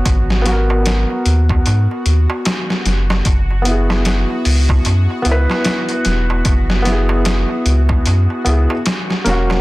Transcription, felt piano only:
X:1
M:4/4
L:1/8
Q:"Swing 16ths" 1/4=75
K:F#mix
V:1 name="Felt piano"
[B,Fc] [B,FA]6- [B,FA] | z [B,EG]4 [B,EB]3- | [B,EB] [B,EG]4 [B,EG] z [A,CF] |]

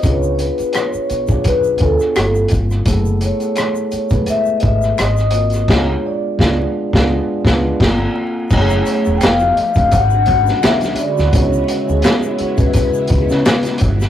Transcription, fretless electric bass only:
X:1
M:4/4
L:1/16
Q:"Swing 16ths" 1/4=85
K:C#phr
V:1 name="Fretless electric bass" clef=bass
C,,3 z3 B,,,2 B,,,2 D,, z =G,,,2 G,,,2 | F,,,3 z4 B,,, z2 G,,,2 G,,,4 | C,,2 z2 C,,2 z C,,2 z C,,2 =G,,,2 z2 | F,,,2 z E,,, =F,,,2 z F,,, G,,,4 B,,,2 z D,, |
C,,2 z D,, z3 C,,2 z C,, C, z2 =G,,,2 |]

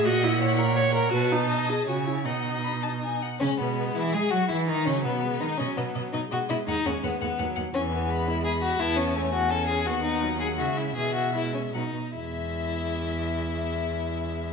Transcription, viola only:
X:1
M:3/4
L:1/8
Q:1/4=165
K:E
V:1 name="Viola" clef=bass
F E2 ^A c A | F D2 G F E | D4- D z | G,6 |
E,2 F,2 G,2 | F,4 G,2- | G,4 F,2 | E,2 G,4 |
B,2 A,2 C2 | B,2 F,2 G,2 | E,2 G,2 F, z | G,6- |
G,6 |]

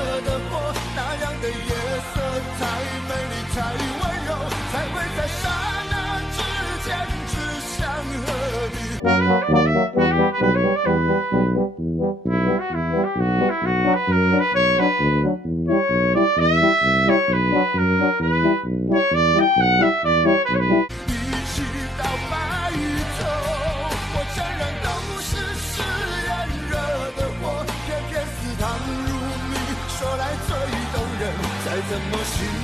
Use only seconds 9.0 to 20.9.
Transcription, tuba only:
X:1
M:2/4
L:1/8
Q:1/4=131
K:none
V:1 name="Tuba" clef=bass
^F,,2 ^D,,2 | E,,2 B,,,2 | E,,2 B,,,2 | E,,2 B,,,2 |
E,,2 B,,,2 | B,,,2 ^F,,2 | B,,,2 D,,2 | E,,2 B,,,2 |
E,,2 C,,2 | B,,,2 ^F,,2 | E,,2 B,,,2 | E,,2 B,,,2 |
E,,2 B,,,2 |]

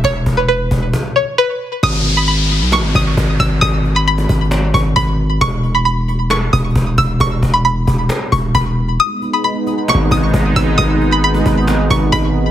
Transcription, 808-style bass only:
X:1
M:4/4
L:1/16
Q:1/4=134
K:G#m
V:1 name="808-style bass" clef=bass
E,,,2 E,,,4 E,,,2 z8 | G,,,6- G,,, B,,,3/2 G,,,3/2 G,,,2 G,,,2 G,,,2 | G,,,6 G,,,4 G,,,2 G,,,4 | E,,,8- E,,,2 E,,,2 E,,,2 E,,,2 |
E,,,2 E,,,4 E,,,2 z2 E,,,2 E,,,4 | z8 z/2 G,,,3/2 G,,,2 G,,,2 G,,,2 | G,,,6 G,,,4 G,,,2 G,,,4 |]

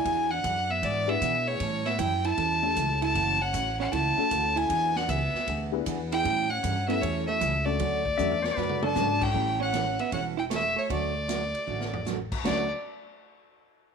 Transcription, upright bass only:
X:1
M:4/4
L:1/8
Q:"Swing" 1/4=155
K:D
V:1 name="Upright bass" clef=bass
E,,2 F,,2 ^G,,2 B,,2 | A,,2 F,,2 E,,2 C,,2 | F,,,2 A,,,2 C,, z D,,2 | E,,2 C,, z D,,2 E,,2 |
A,,2 G,,2 E,,2 C,,2 | D,,2 E,,2 F,,2 ^G,,2 | A,,,4 E,,,4 | D,,4 A,,,4 |
D,, z6 z |]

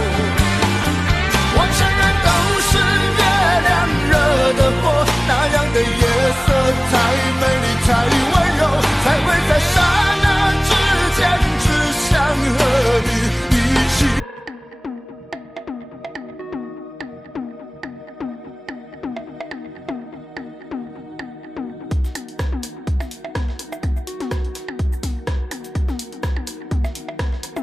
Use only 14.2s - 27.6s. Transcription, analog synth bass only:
X:1
M:4/4
L:1/16
Q:"Swing 16ths" 1/4=125
K:Ebm
V:1 name="Analog synth bass" clef=bass
z E,,, z E,,, z3 E,,, G,,, E,,, E,,, z2 E,,, G,,, z | z E,,, z E,,, z3 E,,, G,,, E,,, E,,, z2 E,,, G,,, z | z E,,, z E,,, z3 E,,, G,,, E,,, E,,, z2 E,,, G,,, z | z E,,, z E,,, z3 E,,, G,,, E,,, E,,, z2 E,,, G,,, z |
z16 | z16 | z16 |]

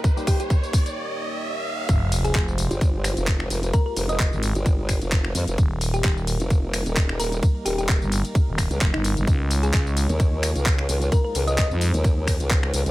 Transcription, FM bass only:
X:1
M:4/4
L:1/16
Q:"Swing 16ths" 1/4=130
K:Fm
V:1 name="FM bass" clef=bass
z16 | F,,,4 F,,,3 z8 z | z4 z A,,,2 z8 z | E,,,4 E,,,3 z8 z |
z4 z G,,,2 z2 E,,,2 z F,,, G,,,2 G,,, | D,,4 D,,3 z8 z | z4 z F,,2 z8 z |]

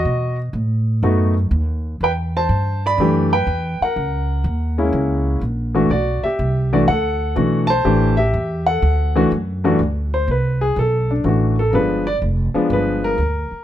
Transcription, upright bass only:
X:1
M:4/4
L:1/8
Q:"Swing" 1/4=123
K:Ador
V:1 name="Upright bass" clef=bass
B,,2 A,,2 F,,2 ^D,,2 | E,,2 G,,2 F,,2 E,, z | ^C,,2 _E,,2 C,,2 ^A,,,2 | B,,, z C,,2 D,,2 B,,,2 |
A,,,2 E,,2 D,,2 F,,2 | D,,2 C,,2 B,,,2 A,,,2 | G,,,2 =F,,, z G,,,2 D,, z |]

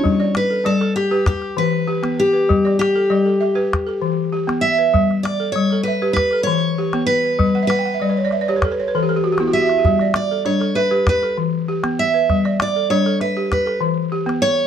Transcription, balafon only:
X:1
M:4/4
L:1/16
Q:1/4=98
K:Glyd
V:1 name="Balafon"
E/2 z/2 d2 A d A2 B2 z3 G3 B- | B d2 A d A e B2 A3 G3 B- | B z2 A2 A e B2 A3 G3 B- | B f/2 e/2 f/2 g/2 f/2 e/2 d/2 B/2 c/2 d/2 e/2 d/2 c/2 B/2 A/2 B/2 c/2 B/2 A/2 G/2 A/2 G/2 F/2 G/2 E/2 F/2 G/2 F/2 E/2 G/2- |
G/2 z/2 d2 A D A e B2 A3 G3 B- | B d2 A D A e3 A3 G3 z |]
V:2 name="Balafon" clef=bass
G,2 z2 G,2 z G z2 E,2 z B,2 z | G,2 z2 G,2 z G z2 E,2 z B,2 z | G,2 z2 G,2 z G z2 E,2 z B,2 z | G,2 z2 G,2 z G z2 E,2 z B,2 z |
G,2 z2 G,2 z G z2 E,2 z B,2 z | G,2 z2 G,2 z G z2 E,2 z B,2 z |]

